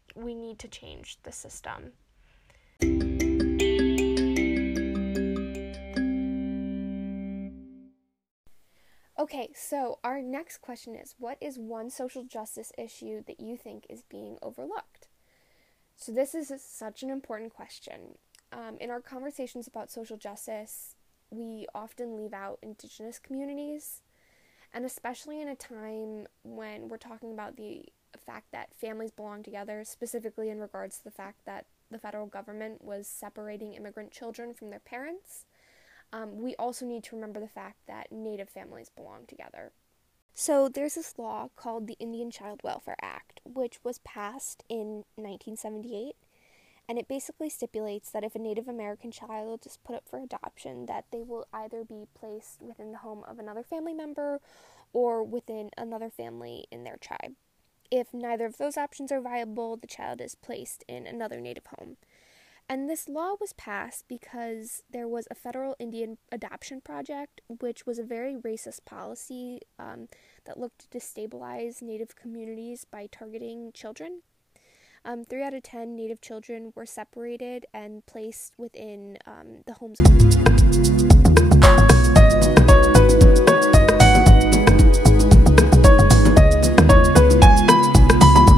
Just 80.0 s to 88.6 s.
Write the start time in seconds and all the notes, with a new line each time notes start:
Already playing: C#3 G#3 B3 F4 B4
80.05 C#2, kick, shaker
80.20 mid tom, shaker
80.32 shaker
80.46 G#1, cross-stick, shaker
80.58 kick, shaker
80.73 shaker
80.84 B1, shaker
80.99 shaker
81.10 C#2, kick, shaker
81.25 D#2, shaker
81.37 cross-stick, shaker
81.51 C#2, shaker
81.63 C#5, kick, clap, shaker
81.78 G#1, shaker
81.89 B1, cross-stick, open hi-hat, shaker
82.04 shaker
82.16 G#1 G#3 D#4 F#4 B4 D#5, kick, low conga, shaker
82.30 shaker
82.42 low bongo, shaker
82.57 B1, cross-stick, low bongo, shaker
82.68 C#5, kick, high bongo, shaker
82.83 shaker
82.95 G#1 B4, shaker
83.09 high bongo, shaker
83.21 kick, low conga, shaker
83.36 shaker
83.47 C#5, cross-stick, low bongo, shaker
83.62 shaker
83.73 F#1 D#5, kick, high bongo, shaker
83.88 cross-stick, shaker
84.00 G#1 F#5, open hi-hat, low conga, shaker
84.15 high bongo, low bongo, shaker
84.26 G#1 G#4, kick, low conga, shaker
84.41 shaker
84.52 low bongo, shaker
84.67 F#1, cross-stick, low bongo, shaker
84.79 kick, high bongo, shaker
84.94 shaker
85.05 G#1, shaker
85.20 high bongo, shaker
85.31 B1, kick, low conga, shaker
85.46 C#2, shaker
85.58 cross-stick, low bongo, shaker
85.72 B1, shaker
85.84 C#5, kick, high bongo, shaker
85.99 F#1, shaker
86.10 G#1, open hi-hat, low conga, shaker
86.25 high bongo, low bongo, shaker
86.36 C#2 C#3 B3 F4 D#5, kick, low conga, shaker
86.51 shaker
86.63 low bongo, shaker
86.78 D#2, cross-stick, low bongo, shaker
86.89 C#5, kick, high bongo, shaker
87.04 shaker
87.15 C#2 B4, shaker
87.30 high bongo, shaker
87.42 G#5, kick, low conga, shaker
87.57 shaker
87.68 B5, cross-stick, low bongo, shaker
87.83 shaker
87.95 B1, kick, high bongo, shaker
88.10 cross-stick, shaker
88.21 C#2 B5, open hi-hat, low conga, shaker
88.35 B5, high bongo, low bongo, shaker
88.47 C#2, kick, low conga, shaker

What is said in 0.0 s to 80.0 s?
we need to change the system. Okay, so our next question is What is one social justice issue that you think is being overlooked? So, this is such an important question. Um, in our conversations about social justice, we often leave out Indigenous communities and especially in a time when we're talking about the fact that families belong together, specifically in regards to the fact that the federal government was separating immigrant children from their parents, um, we also need to remember the fact that Native families belong together. So there's this law called the Indian Child Welfare Act, which was passed in 1978 and it basically stipulates that if a Native American child is put up for adoption, that they will either be placed within the home of another family member or within another family in their tribe. If neither of those options are viable, the child is placed in another Native home. And this law was passed because there was a federal Indian adoption project, which was a very racist policy um, that looked to destabilize Native communities by targeting children. Um, three out of ten Native children were separated and placed within um, the homes